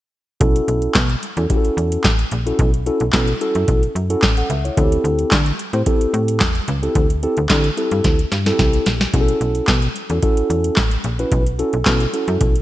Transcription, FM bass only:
0.41 B1
0.68 B1
0.95 B2
1.37 E2
1.77 E2
2.05 A1
2.32 A#1
2.59 B1
3.01 B1
3.14 B2
3.55 F#2
3.68 B1
3.95 F#2
4.23 A1
4.50 C#2
4.77 D2
5.04 D2
5.32 D3
5.73 A2
6.14 A2
6.41 E2
6.68 C#2
6.96 D2
7.38 D2
7.50 D3
7.92 G2
8.05 D2
8.32 G2
8.59 C2
8.87 A#1
9.14 B1
9.41 B1
9.68 B2
10.10 E2
10.50 E2
10.77 A1
11.04 A#1
11.32 B1
11.74 B1
11.86 B2
12.28 F#2
12.41 B1

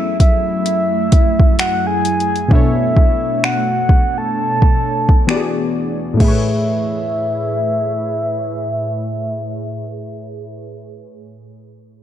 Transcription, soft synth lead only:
Already playing: E5
0.21 E5
1.60 F#5
1.87 G#5
2.53 E5
3.45 F#5
4.18 A5
6.21 E5

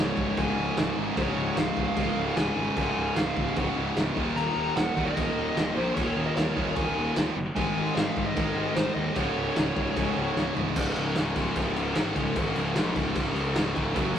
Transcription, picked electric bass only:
0.17 C#1
0.37 C#1
0.58 C#1
0.77 C#1
0.97 G#1
1.17 C#1
1.36 C#1
1.57 C#1
1.77 C#1
1.97 C#1
2.17 C#1
2.37 C#1
2.57 G#1
2.77 C#1
2.97 C#1
3.17 C#1
3.37 C#1
3.57 C#1
3.77 C#1
3.96 C#1
4.17 D#1
4.36 D#1
4.56 D#1
4.77 D#1
4.97 D#1
5.17 D#1
5.37 D#1
5.58 D#1
5.77 A#1
5.97 D#1
6.17 D#1
6.37 D#1
6.57 D#1
6.77 D#1
6.96 D#1
7.16 D#1
7.37 F#1
7.57 G#1
7.77 G#1
7.96 G#1
8.17 G#1
8.37 G#1
8.56 G#1
8.76 G#1
8.96 D#2
9.16 C#1
9.36 C#1
9.57 C#1
9.77 C#1
9.97 C#1
10.16 C#1
10.37 C#1
10.57 G#1
10.76 C#1
10.97 C#1
11.16 C#1
11.36 C#1
11.56 C#1
11.76 C#1
11.96 G#1
12.16 C#1
12.36 G#1
12.56 C#1
12.76 A#1
12.96 C#1
13.16 C#1
13.36 C#2
13.56 C#1
13.76 C#1
13.96 F#1

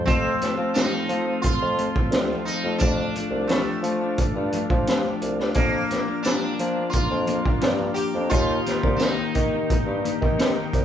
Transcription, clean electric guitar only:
0.05 F3 A3 C4 F4
0.40 F3 A3 C4 F4
0.57 A3 C4 F4
0.76 F3 A3 C4 F4
1.09 F3 A3 C4 F4
1.26 A3 C4 F4
1.62 A3 C4 F4
1.77 F3 A3 C4 F4
1.95 A3 C4 F4
2.14 F3 A3 C4 F4
2.30 A3 C4 F4
2.64 A3 C4 F4
2.81 F3 A3 D4 F4
3.16 F3 A3 D4 F4
3.32 A3 D4 F4
3.49 F3 A3 D4 F4
3.85 F3 A3 D4 F4
4.01 A3 D4 F4
4.37 A3 D4 F4
4.53 F3 A3 D4 F4
4.71 A3 D4 F4
4.89 F3 A3 D4 F4
5.05 A3 D4 F4
5.40 A3 D4 F4
5.57 F3 A#3 D4 F4
5.91 F3 A#3 D4 F4
6.08 A#3 D4 F4
6.25 F3 A#3 D4 F4
6.59 F3 A#3 D4 F4
6.76 A#3 D4 F4
7.09 A#3 D4 F4
7.26 F3 A#3 D4 F4
7.42 A#3 D4 F4
7.61 F3 A#3 D4 F4
7.80 A#3 D4 F4
8.14 A#3 D4 F4
8.31 D#3 A#3 D#4 G4
8.66 D#3 A#3 D#4 G4
8.83 A#3 D#4 G4
9.01 D#3 A#3 D#4 G4
9.35 D#3 A#3 D#4 G4
9.54 A#3 D#4 G4
9.87 A#3 D#4 G4
10.04 D#3 A#3 D#4 G4
10.21 A#3 D#4 G4
10.37 D#3 A#3 D#4 G4
10.56 A#3 D#4 G4

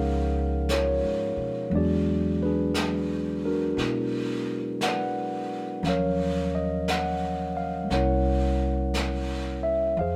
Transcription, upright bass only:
Already playing: C#2
1.03 G#2
1.36 B2
1.71 E2
3.77 B2
5.83 D#2
7.90 C2
9.97 F2

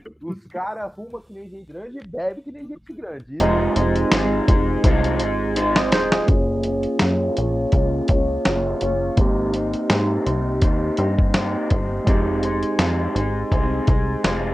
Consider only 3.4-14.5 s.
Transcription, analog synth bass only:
3.40 F1
3.76 F1
4.13 G#1
4.49 F1
4.84 C2
5.21 G#1
5.92 D#1
6.29 F#1
7.01 F#2
7.38 A#1
7.72 C#2
8.09 C#2
8.46 F#1
8.82 F#1
9.17 G#1
9.90 G#2
10.26 C2
10.62 D#2
10.98 G2
11.71 G1
12.07 F1
12.79 F2
13.15 G#1
13.52 C2
13.88 C2
14.25 F1

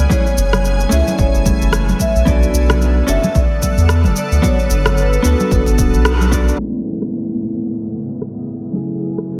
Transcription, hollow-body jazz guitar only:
0.10 A3 C#4 E4 G#4
0.89 A3 C#4 E4
0.93 G#4
2.25 B3 D4 F#4 A4
3.07 C#4 D4 F#4 A4
4.42 B3 D4 F#4 A4
5.22 B3 D4 F#4
5.27 A4
6.31 B3 D4 F#4 D5
6.57 A2 G#3 B3 C#4
6.61 E4
8.72 F#2 A3 E4
8.77 G#4

